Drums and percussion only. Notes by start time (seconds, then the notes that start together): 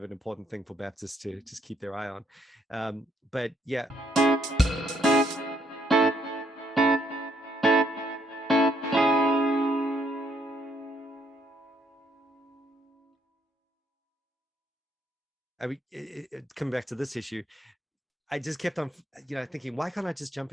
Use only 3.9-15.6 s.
4.16 closed hi-hat
4.44 closed hi-hat
4.60 kick, cross-stick, closed hi-hat
4.88 closed hi-hat
5.04 open hi-hat
5.30 closed hi-hat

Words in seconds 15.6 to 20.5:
I mean, it, it, coming back to this issue, I just kept on, you know, thinking, why can't I just jump